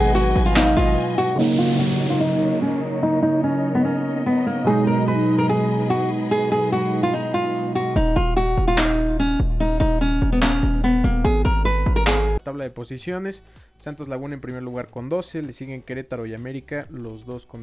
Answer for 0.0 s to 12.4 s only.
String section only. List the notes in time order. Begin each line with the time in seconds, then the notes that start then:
Already playing: F#3 B4 D#5 G#5
1.38 D#4 A#4 C#5 D#5
4.67 G#4 B4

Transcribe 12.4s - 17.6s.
tabla de posiciones. Santos Laguna en primer lugar con 12, le siguen Querétaro y América, los dos con